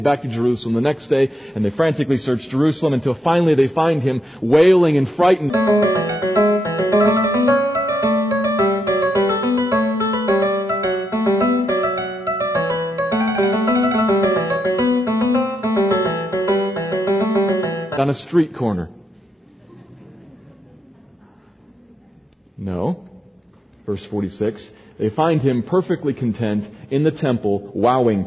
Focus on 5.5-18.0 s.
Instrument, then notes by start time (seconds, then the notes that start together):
harpsichord
5.54 A3 C#5
5.67 G#3
5.83 F#3 D5
5.95 E3
6.09 F#5
6.22 F#3
6.36 G#3 E5
6.65 E3
6.79 F#3
6.92 G#3 D5
7.00 E5
7.05 A3 D5
7.17 E5
7.24 D5
7.34 B3
7.48 C#4 C#5
7.75 E5
7.89 D5
8.03 A3 D5
8.31 C#5
8.44 D5
8.59 G3 E5
8.87 F#3 D5
9.02 C#5
9.15 G3 B4
9.29 A4
9.43 B3
9.58 B4
9.72 A3 C#5
10.00 A4
10.13 B4
10.28 G3 C#5
10.42 D5
10.69 E5
10.83 F#3 F#5
11.12 A3
11.26 G3
11.41 B3 E5
11.69 F#3 D5
11.83 E5
11.98 F#5
12.27 E5
12.41 D5
12.55 E3 C#5
12.70 B4
12.98 C#5
13.12 A3 F#5
13.20 G5
13.28 F#5
13.35 G3 G5
13.43 F#5
13.53 A3
13.67 B3 E5
13.75 F#5
13.83 E5
13.91 A3 F#5
13.98 E5
14.09 G3
14.23 F#3 D5
14.36 E3
14.50 C#5
14.65 F#3
14.79 B3 B4
15.07 A3
15.21 B3
15.35 C4
15.63 A3
15.77 G3
15.91 F#3 A4
16.05 E3
16.33 F#3
16.48 G3 B4
16.76 E3
16.92 F#3
17.07 G3
17.21 A3
17.35 G3
17.49 F#3
17.63 E3
17.92 D3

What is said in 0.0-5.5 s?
back to Jerusalem the next day. And they frantically search Jerusalem until finally they find him wailing and frightened